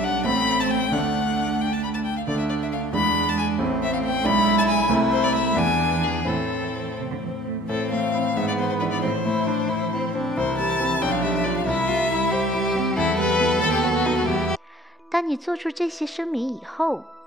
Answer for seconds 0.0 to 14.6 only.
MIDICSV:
0, 0, Header, 1, 5, 480
1, 0, Start_track
1, 0, Key_signature, 0, "minor"
1, 0, Tempo, 449102
1, 995, Time_signature, 6, 3, 24, 8
1, 3399, Tempo, 436681
1, 6279, Tempo, 472813
1, 8199, Tempo, 450113
1, 9159, Tempo, 444115
1, 11079, Tempo, 434153
1, 15713, End_track
2, 0, Start_track
2, 0, Title_t, "Violin"
2, 0, Program_c, 0, 40
2, 42, Note_on_c, 0, 78, 75
2, 266, Note_off_c, 0, 78, 0
2, 273, Note_on_c, 0, 83, 95
2, 643, Note_on_c, 0, 81, 74
2, 659, Note_off_c, 0, 83, 0
2, 756, Note_on_c, 0, 79, 82
2, 772, Note_off_c, 0, 81, 0
2, 994, Note_on_c, 0, 78, 76
2, 1010, Note_off_c, 0, 79, 0
2, 1720, Note_on_c, 0, 79, 64
2, 1736, Note_off_c, 0, 78, 0
2, 1847, Note_on_c, 0, 81, 49
2, 1863, Note_off_c, 0, 79, 0
2, 1957, Note_off_c, 0, 81, 0
2, 1963, Note_on_c, 0, 83, 56
2, 2012, Note_off_c, 0, 83, 0
2, 2075, Note_on_c, 0, 81, 49
2, 2126, Note_off_c, 0, 81, 0
2, 2187, Note_on_c, 0, 79, 59
2, 2316, Note_off_c, 0, 79, 0
2, 2324, Note_on_c, 0, 77, 43
2, 2372, Note_off_c, 0, 77, 0
2, 2431, Note_on_c, 0, 74, 65
2, 2545, Note_off_c, 0, 74, 0
2, 2551, Note_on_c, 0, 76, 55
2, 2602, Note_off_c, 0, 76, 0
2, 2667, Note_on_c, 0, 74, 54
2, 2718, Note_off_c, 0, 74, 0
2, 2806, Note_on_c, 0, 76, 59
2, 2853, Note_off_c, 0, 76, 0
2, 2912, Note_on_c, 0, 77, 62
2, 2998, Note_off_c, 0, 77, 0
2, 3154, Note_on_c, 0, 83, 81
2, 3518, Note_on_c, 0, 81, 79
2, 3535, Note_off_c, 0, 83, 0
2, 3615, Note_off_c, 0, 81, 0
2, 3622, Note_on_c, 0, 80, 70
2, 3710, Note_off_c, 0, 80, 0
2, 4109, Note_on_c, 0, 76, 77
2, 4223, Note_off_c, 0, 76, 0
2, 4228, Note_on_c, 0, 77, 67
2, 4277, Note_off_c, 0, 77, 0
2, 4346, Note_on_c, 0, 79, 78
2, 4580, Note_on_c, 0, 83, 87
2, 4596, Note_off_c, 0, 79, 0
2, 4932, Note_off_c, 0, 83, 0
2, 4939, Note_on_c, 0, 81, 85
2, 4988, Note_off_c, 0, 81, 0
2, 5053, Note_on_c, 0, 80, 86
2, 5293, Note_off_c, 0, 80, 0
2, 5529, Note_on_c, 0, 72, 82
2, 5660, Note_on_c, 0, 74, 89
2, 5676, Note_off_c, 0, 72, 0
2, 5777, Note_off_c, 0, 74, 0
2, 5784, Note_on_c, 0, 76, 80
2, 6037, Note_on_c, 0, 80, 87
2, 6053, Note_off_c, 0, 76, 0
2, 6518, Note_on_c, 0, 68, 76
2, 6534, Note_off_c, 0, 80, 0
2, 6759, Note_on_c, 0, 69, 69
2, 6775, Note_off_c, 0, 68, 0
2, 7483, Note_off_c, 0, 69, 0
2, 8199, Note_on_c, 0, 69, 73
2, 8422, Note_off_c, 0, 69, 0
2, 8431, Note_on_c, 0, 77, 66
2, 8920, Note_on_c, 0, 76, 62
2, 8936, Note_off_c, 0, 77, 0
2, 9032, Note_off_c, 0, 76, 0
2, 9039, Note_on_c, 0, 74, 67
2, 9086, Note_off_c, 0, 74, 0
2, 9159, Note_on_c, 0, 72, 58
2, 9261, Note_off_c, 0, 72, 0
2, 9267, Note_on_c, 0, 72, 67
2, 9317, Note_off_c, 0, 72, 0
2, 9382, Note_on_c, 0, 71, 60
2, 9433, Note_off_c, 0, 71, 0
2, 9505, Note_on_c, 0, 74, 65
2, 9619, Note_off_c, 0, 74, 0
2, 9626, Note_on_c, 0, 72, 72
2, 10811, Note_off_c, 0, 72, 0
2, 11081, Note_on_c, 0, 72, 82
2, 11303, Note_off_c, 0, 72, 0
2, 11312, Note_on_c, 0, 81, 74
2, 11799, Note_on_c, 0, 79, 77
2, 11816, Note_off_c, 0, 81, 0
2, 11906, Note_on_c, 0, 77, 66
2, 11923, Note_off_c, 0, 79, 0
2, 12018, Note_off_c, 0, 77, 0
2, 12025, Note_on_c, 0, 76, 69
2, 12145, Note_off_c, 0, 76, 0
2, 12154, Note_on_c, 0, 76, 72
2, 12269, Note_on_c, 0, 74, 64
2, 12286, Note_off_c, 0, 76, 0
2, 12389, Note_off_c, 0, 74, 0
2, 12405, Note_on_c, 0, 77, 63
2, 12504, Note_off_c, 0, 77, 0
2, 12511, Note_on_c, 0, 76, 88
2, 13687, Note_off_c, 0, 76, 0
2, 13956, Note_on_c, 0, 64, 95
2, 14177, Note_off_c, 0, 64, 0
2, 14196, Note_on_c, 0, 71, 92
2, 14659, Note_off_c, 0, 71, 0
2, 14666, Note_on_c, 0, 69, 93
2, 14783, Note_off_c, 0, 69, 0
2, 14789, Note_on_c, 0, 67, 73
2, 14897, Note_off_c, 0, 67, 0
2, 14903, Note_on_c, 0, 66, 76
2, 14953, Note_off_c, 0, 66, 0
2, 15035, Note_on_c, 0, 66, 78
2, 15161, Note_on_c, 0, 63, 82
2, 15178, Note_off_c, 0, 66, 0
2, 15279, Note_off_c, 0, 63, 0
2, 15289, Note_on_c, 0, 66, 69
2, 15389, Note_off_c, 0, 66, 0
2, 15396, Note_on_c, 0, 64, 76
2, 15713, Note_off_c, 0, 64, 0
2, 15713, End_track
3, 0, Start_track
3, 0, Title_t, "Violin"
3, 0, Program_c, 1, 40
3, 0, Note_on_c, 1, 62, 51
3, 275, Note_on_c, 1, 60, 64
3, 291, Note_off_c, 1, 62, 0
3, 984, Note_off_c, 1, 60, 0
3, 990, Note_on_c, 1, 62, 47
3, 2206, Note_off_c, 1, 62, 0
3, 2439, Note_on_c, 1, 62, 45
3, 3116, Note_off_c, 1, 62, 0
3, 3163, Note_on_c, 1, 62, 52
3, 3872, Note_on_c, 1, 60, 58
3, 3888, Note_off_c, 1, 62, 0
3, 4579, Note_on_c, 1, 64, 75
3, 4595, Note_off_c, 1, 60, 0
3, 5291, Note_off_c, 1, 64, 0
3, 5297, Note_on_c, 1, 64, 65
3, 6018, Note_on_c, 1, 62, 65
3, 6034, Note_off_c, 1, 64, 0
3, 6750, Note_off_c, 1, 62, 0
3, 6761, Note_on_c, 1, 60, 47
3, 7966, Note_off_c, 1, 60, 0
3, 8192, Note_on_c, 1, 60, 52
3, 8873, Note_off_c, 1, 60, 0
3, 8911, Note_on_c, 1, 59, 60
3, 9616, Note_off_c, 1, 59, 0
3, 9630, Note_on_c, 1, 60, 56
3, 9716, Note_off_c, 1, 60, 0
3, 9873, Note_on_c, 1, 64, 56
3, 10109, Note_on_c, 1, 62, 58
3, 10125, Note_off_c, 1, 64, 0
3, 10347, Note_on_c, 1, 64, 68
3, 10363, Note_off_c, 1, 62, 0
3, 10594, Note_off_c, 1, 64, 0
3, 10607, Note_on_c, 1, 60, 50
3, 10838, Note_off_c, 1, 60, 0
3, 10844, Note_on_c, 1, 62, 53
3, 11084, Note_on_c, 1, 64, 61
3, 11101, Note_off_c, 1, 62, 0
3, 11797, Note_off_c, 1, 64, 0
3, 11809, Note_on_c, 1, 62, 67
3, 12503, Note_off_c, 1, 62, 0
3, 12508, Note_on_c, 1, 64, 63
3, 12756, Note_on_c, 1, 65, 72
3, 12772, Note_off_c, 1, 64, 0
3, 12990, Note_off_c, 1, 65, 0
3, 12997, Note_on_c, 1, 64, 69
3, 13224, Note_on_c, 1, 67, 75
3, 13240, Note_off_c, 1, 64, 0
3, 13953, Note_on_c, 1, 69, 73
3, 13969, Note_off_c, 1, 67, 0
3, 15383, Note_on_c, 1, 67, 67
3, 15400, Note_off_c, 1, 69, 0
3, 15616, Note_off_c, 1, 67, 0
3, 15622, Note_on_c, 1, 67, 68
3, 15713, Note_off_c, 1, 67, 0
3, 15713, End_track
4, 0, Start_track
4, 0, Title_t, "Grand piano"
4, 0, Program_c, 2, 0
4, 0, Control_c, 2, 64, 127
4, 0, Note_on_c, 2, 35, 51
4, 0, Note_on_c, 2, 55, 44
4, 0, Note_on_c, 2, 62, 46
4, 0, Note_on_c, 2, 74, 47
4, 246, Note_off_c, 2, 35, 0
4, 247, Note_off_c, 2, 55, 0
4, 252, Note_off_c, 2, 62, 0
4, 255, Note_off_c, 2, 74, 0
4, 259, Note_on_c, 2, 33, 49
4, 265, Note_on_c, 2, 57, 42
4, 267, Note_on_c, 2, 60, 45
4, 273, Note_on_c, 2, 69, 43
4, 295, Control_c, 2, 64, 0
4, 471, Control_c, 2, 64, 127
4, 965, Note_off_c, 2, 33, 0
4, 966, Note_off_c, 2, 57, 0
4, 969, Note_off_c, 2, 60, 0
4, 972, Note_off_c, 2, 69, 0
4, 979, Note_on_c, 2, 38, 44
4, 982, Note_on_c, 2, 57, 40
4, 987, Note_on_c, 2, 62, 38
4, 992, Note_on_c, 2, 69, 37
4, 1015, Control_c, 2, 64, 0
4, 1182, Control_c, 2, 64, 127
4, 2398, Note_off_c, 2, 38, 0
4, 2400, Note_off_c, 2, 57, 0
4, 2402, Note_off_c, 2, 62, 0
4, 2404, Note_off_c, 2, 69, 0
4, 2427, Note_on_c, 2, 38, 47
4, 2430, Note_on_c, 2, 57, 37
4, 2435, Note_on_c, 2, 62, 38
4, 2443, Note_on_c, 2, 69, 36
4, 2470, Control_c, 2, 64, 0
4, 2639, Control_c, 2, 64, 127
4, 3125, Note_off_c, 2, 62, 0
4, 3128, Note_on_c, 2, 40, 51
4, 3131, Note_off_c, 2, 38, 0
4, 3132, Note_off_c, 2, 57, 0
4, 3135, Note_on_c, 2, 56, 41
4, 3139, Note_off_c, 2, 69, 0
4, 3141, Note_on_c, 2, 62, 40
4, 3147, Note_on_c, 2, 64, 38
4, 3186, Control_c, 2, 64, 0
4, 3352, Control_c, 2, 64, 127
4, 3833, Note_off_c, 2, 40, 0
4, 3837, Note_off_c, 2, 56, 0
4, 3840, Note_off_c, 2, 62, 0
4, 3843, Note_off_c, 2, 64, 0
4, 3844, Note_on_c, 2, 33, 53
4, 3850, Note_on_c, 2, 57, 51
4, 3856, Note_on_c, 2, 60, 48
4, 3863, Note_on_c, 2, 64, 47
4, 3894, Control_c, 2, 64, 0
4, 4068, Control_c, 2, 64, 127
4, 4555, Note_off_c, 2, 33, 0
4, 4558, Note_off_c, 2, 57, 0
4, 4561, Note_off_c, 2, 60, 0
4, 4563, Note_on_c, 2, 35, 60
4, 4564, Note_off_c, 2, 64, 0
4, 4568, Note_on_c, 2, 56, 49
4, 4572, Note_on_c, 2, 62, 54
4, 4581, Note_on_c, 2, 64, 48
4, 4613, Control_c, 2, 64, 0
4, 4785, Control_c, 2, 64, 127
4, 5268, Note_off_c, 2, 35, 0
4, 5271, Note_off_c, 2, 56, 0
4, 5273, Note_off_c, 2, 62, 0
4, 5275, Note_on_c, 2, 36, 63
4, 5278, Note_off_c, 2, 64, 0
4, 5285, Note_on_c, 2, 57, 56
4, 5285, Note_on_c, 2, 60, 48
4, 5295, Note_on_c, 2, 64, 55
4, 5325, Control_c, 2, 64, 0
4, 5516, Control_c, 2, 64, 127
4, 5993, Note_off_c, 2, 36, 0
4, 5998, Note_off_c, 2, 57, 0
4, 5998, Note_off_c, 2, 60, 0
4, 6003, Note_off_c, 2, 64, 0
4, 6005, Note_on_c, 2, 40, 55
4, 6013, Note_on_c, 2, 59, 45
4, 6020, Note_on_c, 2, 62, 52
4, 6023, Note_on_c, 2, 64, 49
4, 6053, Control_c, 2, 64, 0
4, 6231, Control_c, 2, 64, 127
4, 6722, Note_off_c, 2, 40, 0
4, 6726, Note_off_c, 2, 59, 0
4, 6729, Note_off_c, 2, 62, 0
4, 6731, Note_off_c, 2, 64, 0
4, 6734, Note_on_c, 2, 45, 48
4, 6740, Note_on_c, 2, 57, 40
4, 6744, Note_on_c, 2, 60, 44
4, 6747, Note_on_c, 2, 64, 43
4, 6774, Control_c, 2, 64, 0
4, 6957, Control_c, 2, 64, 127
4, 8148, Note_off_c, 2, 45, 0
4, 8150, Note_off_c, 2, 57, 0
4, 8153, Note_off_c, 2, 60, 0
4, 8154, Note_off_c, 2, 64, 0
4, 8200, Note_on_c, 2, 45, 55
4, 8221, Control_c, 2, 64, 0
4, 8393, Control_c, 2, 64, 127
4, 8442, Note_on_c, 2, 57, 44
4, 8684, Note_on_c, 2, 60, 36
4, 8686, Note_on_c, 2, 64, 42
4, 8825, Note_off_c, 2, 57, 0
4, 8898, Note_off_c, 2, 45, 0
4, 8898, Note_off_c, 2, 60, 0
4, 8899, Note_off_c, 2, 64, 0
4, 8921, Note_on_c, 2, 44, 55
4, 8942, Control_c, 2, 64, 0
4, 9138, Control_c, 2, 64, 127
4, 9157, Note_on_c, 2, 59, 40
4, 9397, Note_on_c, 2, 62, 38
4, 9401, Note_on_c, 2, 64, 48
4, 9539, Note_off_c, 2, 59, 0
4, 9611, Note_off_c, 2, 62, 0
4, 9613, Note_off_c, 2, 64, 0
4, 9614, Note_off_c, 2, 44, 0
4, 9632, Note_on_c, 2, 45, 53
4, 9657, Control_c, 2, 64, 0
4, 9859, Control_c, 2, 64, 127
4, 9872, Note_on_c, 2, 57, 44
4, 10109, Note_on_c, 2, 64, 46
4, 10260, Note_off_c, 2, 57, 0
4, 10354, Note_on_c, 2, 72, 45
4, 10500, Note_off_c, 2, 64, 0
4, 10604, Note_on_c, 2, 64, 43
4, 10741, Note_off_c, 2, 72, 0
4, 10846, Note_on_c, 2, 60, 46
4, 10985, Note_off_c, 2, 64, 0
4, 11034, Note_off_c, 2, 45, 0
4, 11081, Note_off_c, 2, 60, 0
4, 11082, Note_on_c, 2, 36, 61
4, 11100, Control_c, 2, 64, 0
4, 11258, Control_c, 2, 64, 127
4, 11325, Note_on_c, 2, 55, 43
4, 11556, Note_on_c, 2, 60, 45
4, 11562, Note_on_c, 2, 64, 45
4, 11702, Note_off_c, 2, 55, 0
4, 11770, Note_off_c, 2, 60, 0
4, 11773, Note_off_c, 2, 64, 0
4, 11775, Note_off_c, 2, 36, 0
4, 11798, Note_on_c, 2, 35, 62
4, 11813, Control_c, 2, 64, 0
4, 12006, Control_c, 2, 64, 127
4, 12030, Note_on_c, 2, 55, 52
4, 12270, Note_on_c, 2, 62, 45
4, 12275, Note_on_c, 2, 65, 48
4, 12413, Note_off_c, 2, 55, 0
4, 12486, Note_off_c, 2, 62, 0
4, 12488, Note_off_c, 2, 65, 0
4, 12491, Note_off_c, 2, 35, 0
4, 12515, Note_on_c, 2, 36, 62
4, 12531, Control_c, 2, 64, 0
4, 12734, Control_c, 2, 64, 127
4, 12759, Note_on_c, 2, 55, 46
4, 13001, Note_on_c, 2, 64, 49
4, 13143, Note_off_c, 2, 55, 0
4, 13239, Note_on_c, 2, 72, 60
4, 13380, Note_off_c, 2, 64, 0
4, 13476, Note_on_c, 2, 64, 51
4, 13618, Note_off_c, 2, 72, 0
4, 13716, Note_on_c, 2, 60, 50
4, 13858, Note_off_c, 2, 64, 0
4, 13911, Note_off_c, 2, 36, 0
4, 13954, Note_off_c, 2, 60, 0
4, 13960, Note_on_c, 2, 40, 58
4, 13972, Control_c, 2, 64, 0
4, 14124, Control_c, 2, 64, 127
4, 14199, Note_on_c, 2, 55, 49
4, 14434, Note_on_c, 2, 59, 42
4, 14439, Note_on_c, 2, 64, 49
4, 14576, Note_off_c, 2, 55, 0
4, 14647, Note_off_c, 2, 59, 0
4, 14650, Note_off_c, 2, 64, 0
4, 14651, Note_off_c, 2, 40, 0
4, 14676, Note_on_c, 2, 39, 66
4, 14691, Control_c, 2, 64, 0
4, 14841, Control_c, 2, 64, 127
4, 14919, Note_on_c, 2, 54, 48
4, 15158, Note_on_c, 2, 59, 44
4, 15162, Note_on_c, 2, 66, 54
4, 15303, Note_off_c, 2, 54, 0
4, 15375, Note_off_c, 2, 59, 0
4, 15377, Note_off_c, 2, 66, 0
4, 15378, Note_off_c, 2, 39, 0
4, 15400, Note_on_c, 2, 40, 59
4, 15417, Control_c, 2, 64, 0
4, 15598, Control_c, 2, 64, 127
4, 15645, Note_on_c, 2, 55, 41
4, 15713, Note_off_c, 2, 40, 0
4, 15713, Note_off_c, 2, 55, 0
4, 15713, End_track
5, 0, Start_track
5, 0, Title_t, "Cello"
5, 0, Program_c, 3, 42
5, 0, Note_on_c, 3, 55, 60
5, 274, Note_on_c, 3, 57, 70
5, 290, Note_off_c, 3, 55, 0
5, 981, Note_off_c, 3, 57, 0
5, 988, Note_on_c, 3, 57, 56
5, 2205, Note_off_c, 3, 57, 0
5, 2452, Note_on_c, 3, 57, 49
5, 3166, Note_on_c, 3, 56, 60
5, 3182, Note_off_c, 3, 57, 0
5, 3862, Note_off_c, 3, 56, 0
5, 3868, Note_on_c, 3, 57, 59
5, 4584, Note_on_c, 3, 56, 72
5, 4600, Note_off_c, 3, 57, 0
5, 5283, Note_off_c, 3, 56, 0
5, 5290, Note_on_c, 3, 57, 69
5, 6022, Note_on_c, 3, 52, 74
5, 6038, Note_off_c, 3, 57, 0
5, 6752, Note_off_c, 3, 52, 0
5, 6767, Note_on_c, 3, 52, 51
5, 7425, Note_off_c, 3, 52, 0
5, 7482, Note_on_c, 3, 48, 69
5, 7530, Note_off_c, 3, 48, 0
5, 7610, Note_on_c, 3, 50, 54
5, 7656, Note_off_c, 3, 50, 0
5, 7721, Note_on_c, 3, 52, 50
5, 7802, Note_off_c, 3, 52, 0
5, 7960, Note_on_c, 3, 57, 55
5, 8188, Note_off_c, 3, 57, 0
5, 8194, Note_on_c, 3, 52, 50
5, 11032, Note_off_c, 3, 52, 0
5, 11078, Note_on_c, 3, 52, 56
5, 11802, Note_on_c, 3, 53, 66
5, 11819, Note_off_c, 3, 52, 0
5, 12508, Note_off_c, 3, 53, 0
5, 12515, Note_on_c, 3, 55, 67
5, 14673, Note_on_c, 3, 59, 66
5, 14690, Note_off_c, 3, 55, 0
5, 15391, Note_off_c, 3, 59, 0
5, 15397, Note_on_c, 3, 55, 60
5, 15713, Note_off_c, 3, 55, 0
5, 15713, End_track
0, 0, End_of_file